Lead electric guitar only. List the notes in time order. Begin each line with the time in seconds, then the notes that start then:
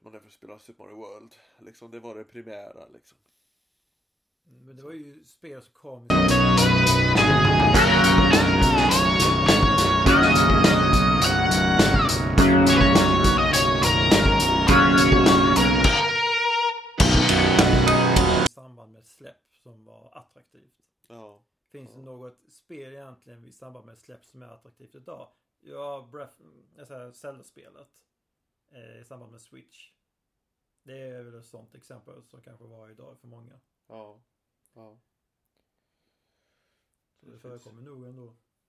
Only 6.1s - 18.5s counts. Already playing: D#5
6.31 C#5
6.57 B4
7.18 G#4
7.76 A#4
8.32 A#4
8.78 G#4
8.89 C#5
9.47 C#5
10.08 D#5
10.65 D#5
11.24 F#5
12.70 B4 C#5
12.81 C#5
13.38 D#5
13.53 C#5
13.82 A#4
14.12 A#4
14.67 C#5
15.56 A#4
15.85 A#4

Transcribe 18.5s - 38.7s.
samband med släpp som var attraktivt. Ja. Finns det Ja. något spel egentligen i samband med släpp som är attraktivt idag? Ja, Breath, alltså Zelda-spelet. Eh, I samband med Switch. Det är väl ett sånt exempel som kanske var idag för många. Ja. Ja. Så det Precis. förekommer nog ändå.